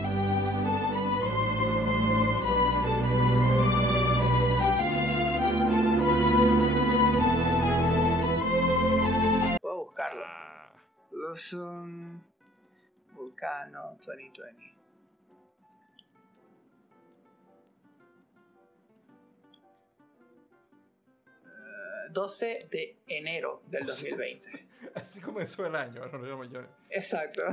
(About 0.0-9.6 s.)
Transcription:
0.00 1.21 G1 soft
0.00 1.21 G2 soft
0.00 0.64 G5 medium
0.04 1.21 B3 soft
0.04 4.77 D4 medium
0.04 0.63 G4 medium
0.65 0.95 A4 medium
0.65 0.94 A5 medium
0.94 1.26 B4 medium
0.94 1.24 B5 medium
1.24 2.42 A1 soft
1.24 2.42 A2 medium
1.24 2.40 F#3 medium
1.24 1.85 C5 medium
1.24 1.84 C6 medium
1.85 2.44 C5 medium
1.85 2.43 C6 medium
2.44 4.78 B1 medium
2.44 4.78 B2 medium
2.44 4.78 G3 medium
2.44 2.85 B4 medium
2.44 2.83 B5 medium
2.85 3.04 A4 medium
2.85 3.04 A5 medium
3.04 3.42 B4 medium
3.04 3.43 B5 medium
3.42 3.62 C5 medium
3.42 3.62 C6 medium
3.62 4.22 D5 medium
3.62 4.21 D6 medium
4.21 4.62 B4 medium
4.21 4.61 B5 medium
4.62 4.82 G4 medium
4.62 4.82 G5 medium
4.81 7.18 D2 medium
4.81 8.40 B3 medium
4.81 5.40 F4 medium
4.81 7.19 F4 medium
4.81 5.41 F5 medium
5.41 5.50 G4 medium
5.41 5.70 G5 medium
5.71 5.80 A4 medium
5.71 6.00 A5 medium
6.00 6.60 B4 medium
6.00 6.59 B5 medium
6.61 7.21 B4 medium
6.61 7.20 B5 medium
7.20 8.44 E1 medium
7.20 8.44 E2 medium
7.20 8.39 E4 medium
7.20 7.62 A4 medium
7.20 7.61 A5 medium
7.62 7.82 G#4 medium
7.62 7.83 G#5 medium
7.82 8.22 A4 medium
7.82 8.23 A5 medium
8.23 8.44 B4 medium
8.23 8.43 B5 medium
8.42 9.58 F1 medium
8.42 9.58 F2 medium
8.42 9.58 A3 medium
8.42 9.58 C4 medium
8.42 9.03 C5 medium
8.42 9.02 C6 medium
9.04 9.44 A4 medium
9.04 9.44 A5 medium
9.44 9.58 F4 medium
9.44 9.58 F5 medium

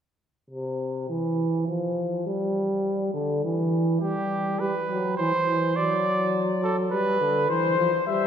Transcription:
0.50 1.06 C3 medium
1.09 1.67 E3 medium
1.68 2.26 F3 medium
2.27 3.13 G3 medium
3.14 3.43 D3 medium
3.44 4.01 E3 medium
4.01 4.59 G3 medium
4.01 4.61 G4 medium
4.60 4.74 G3 medium
4.60 5.17 B4 medium
4.90 5.18 F#3 medium
5.17 5.32 E3 medium
5.17 5.78 C5 medium
5.49 5.76 E3 medium
5.76 6.90 F#3 medium
5.76 6.63 D5 medium
6.63 6.76 A4 medium
6.91 7.20 G3 medium
6.91 7.49 B4 medium
7.21 7.49 D3 medium
7.49 7.77 E3 medium
7.49 8.04 C5 medium
7.49 8.07 C5 medium
7.78 7.91 F3 medium
8.07 8.27 G3 medium
8.07 8.27 C5 medium
8.07 8.27 E5 medium

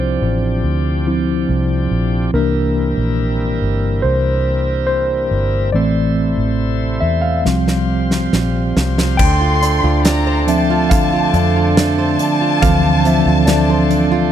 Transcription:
0.00 0.18 C2 medium
0.00 7.42 C3 medium
0.00 0.18 F3 soft
0.00 2.31 F3 soft
0.00 0.19 C4 soft
0.00 2.31 D4 soft
0.00 0.19 E4 soft
0.00 2.31 G4 medium
0.00 2.36 C5 medium
0.22 0.62 A1 medium
0.64 1.45 D2 medium
1.07 1.45 F3 soft
1.07 1.46 C4 soft
1.07 1.46 E4 soft
1.49 1.89 C2 medium
1.91 2.31 A#1 medium
2.34 2.93 C2 medium
2.34 2.90 E3 soft
2.34 5.71 G3 medium
2.34 2.90 A#3 soft
2.34 2.91 D4 soft
2.34 5.71 E4 medium
2.34 4.09 A#4 medium
2.34 5.70 A#4 medium
2.97 3.57 A#1 medium
3.61 4.01 G1 medium
4.02 5.27 C2 medium
4.02 4.85 C5 medium
4.87 5.75 C5 medium
5.31 5.71 G1 medium
5.72 6.34 A1 medium
5.72 6.98 E3 soft
5.72 6.98 A3 soft
5.72 7.44 A3 soft
5.72 6.99 C4 medium
5.72 7.44 E4 medium
5.72 9.17 C5 medium
5.72 6.54 D5 medium
6.38 6.98 A1 medium
7.00 7.42 E2 medium
7.00 7.21 E5 medium
7.22 8.71 F5 medium
7.45 8.28 C2 medium
7.45 9.18 C3 medium
7.45 8.72 F3 soft
7.45 8.72 G3 soft
7.45 9.18 G3 soft
7.45 8.72 C4 soft
7.45 9.18 F4 medium
7.45 snare soft
7.68 snare soft
8.11 snare medium
8.33 8.73 A#1 medium
8.33 snare medium
8.76 9.16 C2 medium
8.76 snare medium
8.98 snare medium
9.17 9.79 D2 loud
9.17 14.32 D3 medium
9.17 10.90 D3 medium
9.17 14.32 A3 medium
9.17 14.32 D4 medium
9.17 14.32 C5 medium
9.17 10.86 G5 loud
9.17 10.01 C6 medium
9.17 kick medium
9.17 crash medium
9.41 9.83 F4 medium
9.63 10.04 D4 medium
9.63 closed hi-hat medium
9.84 11.30 D2 medium
9.84 10.69 F4 medium
10.05 10.47 D4 medium
10.05 10.45 A#5 medium
10.05 snare medium
10.05 closed hi-hat medium
10.27 11.98 C5 medium
10.47 11.73 F3 soft
10.47 11.73 C4 soft
10.47 11.33 D4 medium
10.47 11.73 E5 medium
10.47 11.77 A5 medium
10.47 closed hi-hat medium
10.70 11.12 F4 medium
10.90 12.61 D3 medium
10.90 12.58 F5 medium
10.90 kick medium
10.90 closed hi-hat medium
11.13 11.55 F4 medium
11.34 12.15 F2 medium
11.34 11.76 D4 medium
11.34 closed hi-hat medium
11.56 12.40 F4 medium
11.77 12.19 D4 medium
11.77 14.29 A5 loud
11.77 snare loud
11.77 closed hi-hat medium
11.98 13.70 C5 medium
12.19 13.04 D4 medium
12.19 closed hi-hat medium
12.41 12.83 F4 soft
12.62 13.22 D2 loud
12.62 14.32 D3 medium
12.62 13.01 E3 medium
12.62 13.01 F3 soft
12.62 13.01 C4 soft
12.62 13.50 F5 loud
12.62 kick loud
12.62 closed hi-hat medium
12.84 13.26 F4 medium
13.05 14.28 F3 medium
13.05 14.29 C4 medium
13.05 13.47 D4 medium
13.05 14.29 E5 medium
13.05 closed hi-hat medium
13.26 14.32 D2 medium
13.26 14.10 F4 medium
13.47 13.89 D4 medium
13.47 14.32 D5 medium
13.47 snare loud
13.47 closed hi-hat medium
13.70 14.32 C5 medium
13.90 14.32 D4 medium
13.90 closed hi-hat medium
14.12 14.32 F4 medium

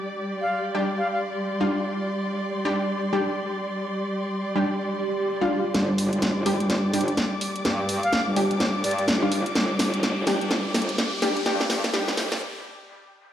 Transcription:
0.00 12.41 G3 medium
0.00 12.41 G4 medium
0.00 12.41 D5 medium
0.00 0.44 D6 medium
0.28 7.40 C6 medium
0.41 0.59 F5 medium
0.75 0.88 G3 medium
0.75 0.88 D4 medium
0.75 0.88 G4 medium
0.98 1.08 F5 medium
1.13 1.19 F5 medium
1.60 1.76 G3 medium
1.60 1.76 D4 medium
1.60 1.76 F4 medium
2.65 2.78 G3 medium
2.65 2.78 D4 medium
2.65 2.78 G4 loud
3.13 3.31 G3 medium
3.13 3.31 D4 medium
3.13 3.31 G4 medium
4.55 4.69 G3 medium
4.55 4.69 D4 medium
4.55 4.69 G4 medium
4.79 swell medium
5.41 5.57 G3 medium
5.41 5.57 D4 medium
5.41 5.57 F4 medium
5.74 6.10 G1 loud
5.74 snare soft
5.74 closed hi-hat medium
5.74 riser medium
5.98 open hi-hat loud
6.13 6.58 G1 loud
6.13 closed hi-hat medium
6.22 12.41 D6 medium
6.22 snare soft
6.22 closed hi-hat medium
6.46 6.59 G3 medium
6.46 6.59 D4 medium
6.46 6.59 G4 loud
6.46 open hi-hat loud
6.60 6.92 G1 medium
6.60 closed hi-hat medium
6.70 snare soft
6.70 closed hi-hat medium
6.94 7.16 G1 medium
6.94 7.12 G3 medium
6.94 7.12 D4 medium
6.94 7.12 G4 medium
6.94 open hi-hat loud
7.01 closed hi-hat medium
7.08 closed hi-hat medium
7.17 snare medium
7.17 closed hi-hat medium
7.41 open hi-hat loud
7.56 closed hi-hat medium
7.65 8.01 G2 loud
7.65 snare medium
7.65 closed hi-hat medium
7.89 open hi-hat loud
8.03 8.21 F5 medium
8.03 closed hi-hat medium
8.13 snare medium
8.13 closed hi-hat medium
8.27 8.49 G1 medium
8.36 8.50 G3 medium
8.36 8.50 D4 medium
8.36 8.50 G4 medium
8.36 open hi-hat loud
8.51 8.83 G1 medium
8.51 closed hi-hat soft
8.60 snare medium
8.60 closed hi-hat medium
8.84 9.06 G2 loud
8.84 8.93 D5 medium
8.84 open hi-hat loud
8.91 closed hi-hat medium
8.98 9.04 D5 medium
8.98 closed hi-hat medium
9.08 9.44 G1 medium
9.08 snare medium
9.08 closed hi-hat medium
9.22 9.38 G3 medium
9.22 9.38 D4 medium
9.22 9.38 F4 medium
9.32 open hi-hat loud
9.46 closed hi-hat medium
9.55 9.91 G1 loud
9.55 snare medium
9.55 closed hi-hat medium
9.79 snare medium
9.79 open hi-hat loud
9.94 10.39 G1 loud
9.94 closed hi-hat medium
10.03 snare medium
10.03 closed hi-hat medium
10.27 10.40 G3 medium
10.27 10.40 D4 medium
10.27 10.40 G4 medium
10.27 snare medium
10.27 open hi-hat loud
10.41 10.73 G1 loud
10.41 closed hi-hat soft
10.51 snare medium
10.51 closed hi-hat medium
10.75 10.97 G1 loud
10.75 snare medium
10.75 open hi-hat loud
10.82 closed hi-hat medium
10.89 closed hi-hat medium
10.98 snare medium
10.98 closed hi-hat medium
11.22 11.35 G3 medium
11.22 11.35 D4 medium
11.22 11.35 G4 loud
11.22 snare medium
11.22 open hi-hat loud
11.37 closed hi-hat soft
11.46 11.82 G2 loud
11.46 11.59 G3 loud
11.46 11.59 D4 medium
11.46 11.59 G4 loud
11.46 snare medium
11.46 closed hi-hat medium
11.60 snare medium
11.70 snare loud
11.70 open hi-hat loud
11.84 snare medium
11.84 closed hi-hat medium
11.94 12.07 G3 loud
11.94 12.07 D4 medium
11.94 12.07 G4 loud
11.94 snare loud
11.94 closed hi-hat medium
12.08 12.30 G1 loud
12.08 snare medium
12.17 snare medium
12.17 open hi-hat loud
12.32 12.41 G1 loud
12.32 snare medium
12.32 closed hi-hat soft

